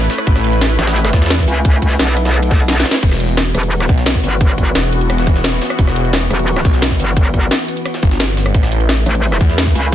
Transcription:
Already playing: A3 E4 B4
0.10 snare, open hi-hat, ride, cabasa
0.18 cross-stick, ride
0.27 A1, kick, closed hi-hat, ride
0.36 cross-stick, snare, cabasa
0.44 closed hi-hat, ride, cabasa
0.53 closed hi-hat
0.61 snare, closed hi-hat, ride
0.79 A1, cross-stick, snare, closed hi-hat, ride, cabasa
0.87 snare, closed hi-hat, ride
0.96 snare, closed hi-hat, ride
1.05 cross-stick, snare, closed hi-hat, ride
1.13 E2, kick, snare, closed hi-hat, ride, cabasa
1.22 snare, closed hi-hat, ride, cabasa
1.26 snare, ride
1.30 snare, closed hi-hat, ride
1.39 kick, snare
1.48 C#2, open hi-hat, ride, cabasa
1.65 kick, closed hi-hat, ride
1.74 cross-stick, cabasa
1.82 kick, closed hi-hat, ride, cabasa
1.91 snare, closed hi-hat, cabasa
1.99 B1, snare, closed hi-hat, ride
2.08 ride
2.17 cross-stick, closed hi-hat, ride, cabasa
2.25 snare, closed hi-hat
2.34 cross-stick, closed hi-hat, ride
2.42 closed hi-hat, ride
2.51 kick, snare, closed hi-hat, cabasa
2.60 closed hi-hat, ride, cabasa
2.68 snare, closed hi-hat, ride
2.77 snare
2.80 snare
2.86 snare, open hi-hat, ride, cabasa
2.91 snare
2.94 snare, ride
3.03 E1 E3 B3 F#4, kick, closed hi-hat, crash, ride
3.11 cross-stick, snare, cabasa
3.20 closed hi-hat, ride, cabasa
3.29 closed hi-hat
3.37 snare, closed hi-hat, ride
3.55 E1, cross-stick, closed hi-hat, ride, cabasa
3.63 closed hi-hat
3.72 closed hi-hat, ride
3.80 cross-stick, snare, closed hi-hat
3.89 B1, kick, closed hi-hat, open hi-hat, cabasa
3.98 snare, closed hi-hat, cabasa
4.06 snare, closed hi-hat, ride
4.15 kick, snare
4.24 G1, open hi-hat, ride, cabasa
4.41 kick, closed hi-hat, ride
4.49 cross-stick, cabasa
4.58 kick, closed hi-hat, ride, cabasa
4.67 closed hi-hat, cabasa
4.75 E1, snare, closed hi-hat, ride
4.92 closed hi-hat, ride, cabasa
5.01 closed hi-hat
5.10 cross-stick, closed hi-hat, ride
5.18 snare, closed hi-hat
5.27 kick, closed hi-hat, ride, cabasa
5.36 snare, closed hi-hat, cabasa
5.44 snare, closed hi-hat, ride
5.62 snare, open hi-hat, ride, cabasa
5.70 cross-stick, ride
5.79 E1, kick, closed hi-hat, ride
5.87 cross-stick, snare, cabasa
5.96 closed hi-hat, ride, cabasa
6.05 closed hi-hat
6.13 snare, closed hi-hat, ride
6.30 E1, cross-stick, closed hi-hat, ride, cabasa
6.39 closed hi-hat
6.48 closed hi-hat, ride
6.56 cross-stick, snare, closed hi-hat
6.65 B1, kick, closed hi-hat, open hi-hat, cabasa
6.74 snare, closed hi-hat, cabasa
6.82 snare, closed hi-hat, ride
6.91 kick, snare
6.99 G1, open hi-hat, ride, cabasa
7.17 kick, closed hi-hat, ride
7.25 cross-stick, cabasa
7.34 kick, closed hi-hat, ride, cabasa
7.42 closed hi-hat, cabasa
7.51 snare, closed hi-hat, ride
7.68 closed hi-hat, ride, cabasa
7.77 closed hi-hat
7.86 cross-stick, closed hi-hat, ride
7.94 snare, closed hi-hat
8.03 G1, kick, closed hi-hat, ride, cabasa
8.11 snare, closed hi-hat, cabasa
8.20 snare, closed hi-hat, ride
8.37 snare, open hi-hat, ride, cabasa
8.46 cross-stick, ride
8.54 A1 A3 E4 B4, kick, closed hi-hat, ride
8.63 cross-stick, snare, cabasa
8.72 closed hi-hat, ride, cabasa
8.80 closed hi-hat
8.89 snare, closed hi-hat, ride
9.06 A1, cross-stick, closed hi-hat, ride, cabasa
9.15 closed hi-hat
9.23 closed hi-hat, ride
9.32 cross-stick, snare, closed hi-hat
9.41 E2, kick, closed hi-hat, open hi-hat, cabasa
9.49 snare, closed hi-hat, cabasa
9.58 snare, closed hi-hat, ride
9.67 kick, snare
9.75 C#2, open hi-hat, ride, cabasa

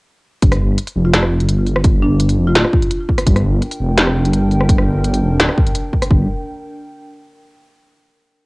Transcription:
0.42 G1, kick, closed hi-hat
0.52 cross-stick, open hi-hat
0.78 closed hi-hat
0.87 open hi-hat
0.96 F1
1.05 F4
1.14 snare, closed hi-hat
1.23 cross-stick
1.40 G1, closed hi-hat
1.49 closed hi-hat
1.67 open hi-hat
1.76 cross-stick
1.84 kick, closed hi-hat
2.02 D4
2.20 closed hi-hat
2.29 open hi-hat
2.38 F1
2.47 F4
2.55 D1, snare, closed hi-hat
2.65 cross-stick
2.73 kick
2.82 closed hi-hat
2.91 closed hi-hat
3.09 kick
3.18 cross-stick, open hi-hat
3.26 G1 D4 A#4 G5, kick, closed hi-hat
3.36 cross-stick, open hi-hat
3.62 closed hi-hat
3.71 open hi-hat
3.80 F1
3.98 snare, closed hi-hat
4.07 cross-stick
4.25 G1, closed hi-hat
4.33 closed hi-hat
4.51 open hi-hat
4.61 cross-stick
4.69 kick, closed hi-hat
4.78 cross-stick
5.04 closed hi-hat
5.14 open hi-hat
5.23 F1
5.40 D1, snare, closed hi-hat
5.49 cross-stick
5.58 kick
5.67 closed hi-hat
5.75 closed hi-hat
5.93 kick
6.02 cross-stick, open hi-hat
6.11 G1 D4 A#4 G5, kick

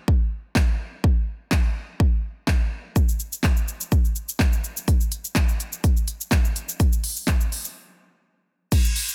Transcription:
0.08 kick
0.55 kick, snare, clap
1.04 kick
1.51 kick, snare, clap
2.00 kick
2.47 kick, snare, clap
2.96 kick, shaker
3.09 shaker
3.20 shaker
3.33 shaker
3.43 kick, snare, clap, shaker
3.57 shaker
3.68 shaker
3.81 shaker
3.92 kick, shaker
4.05 shaker
4.16 shaker
4.29 shaker
4.39 kick, snare, clap, shaker
4.53 shaker
4.64 shaker
4.77 shaker
4.88 kick, closed hi-hat, shaker
5.01 shaker
5.12 closed hi-hat, shaker
5.25 shaker
5.35 kick, snare, clap, closed hi-hat, shaker
5.49 shaker
5.60 closed hi-hat, shaker
5.73 shaker
5.84 kick, closed hi-hat, shaker
5.97 shaker
6.08 closed hi-hat, shaker
6.21 shaker
6.31 kick, snare, clap, closed hi-hat, shaker
6.45 shaker
6.56 closed hi-hat, shaker
6.69 shaker
6.80 kick, closed hi-hat, shaker
6.93 shaker
7.04 open hi-hat, shaker
7.16 shaker
7.27 kick, snare, clap, closed hi-hat, shaker
7.41 shaker
7.52 open hi-hat, shaker
7.65 shaker
8.72 kick, closed hi-hat, crash, tambourine, shaker
8.85 shaker
8.96 open hi-hat, tambourine, shaker
9.09 shaker

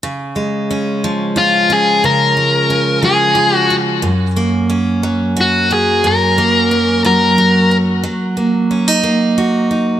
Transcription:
0.03 C#3
0.36 G#3
0.71 C#4
1.04 F3
1.36 F4
1.70 C#4 G#4
2.04 C#3 A#4
2.37 G#3
2.70 C#4
3.03 F3 G#4
3.35 F4
3.57 F#4
3.70 C#4
4.02 F#2
4.36 A#3
4.70 C#4
5.03 F#3
5.37 F#4
5.41 F#4
5.71 C#4 G#4
6.04 F#2 A#4
6.38 A#3
6.71 C#4
7.05 F#3 A#4
7.38 F#4
7.71 C#4
8.04 F#3
8.37 A#3
8.71 C#4
8.88 D#4
9.03 A#3
9.38 F#4
9.71 D#4

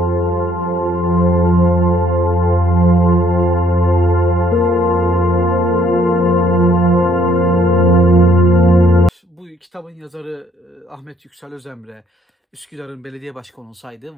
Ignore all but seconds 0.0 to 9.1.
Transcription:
Already playing: F2 F3 G3 F4 G4 C5 G5
4.52 F3 A#3 A#4
5.41 A#3

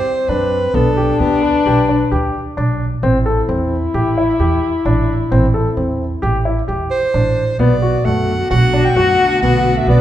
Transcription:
Already playing: C4 C5
0.28 F#2 D4 B4
0.74 B1 B3 D4 A4
0.97 G4
1.19 D2 B3 G4
1.43 B4
1.66 B1 G4
1.89 D4
2.11 D2 G4
2.57 B1 D4
3.03 A1 C4 E4
3.26 A4
3.49 E2 C4
3.94 A1 G4
4.18 E4
4.39 E2 G4
4.85 A1 D4
5.31 A1 C4
5.54 A4
5.77 E2 C4
6.22 A1 G4
6.45 E4
6.68 E2 G4
6.91 C5
7.14 A1 D4
7.59 B1 D3 A3 B3 F#4 D5
7.82 F#4
8.05 F#2 A3 F#5
8.51 B1 F#4 F#5
8.73 D4
8.85 G5
8.96 F#2 F#4 F#5
9.42 B1 B3 F#5
9.78 E5
9.87 B1 B3 D5

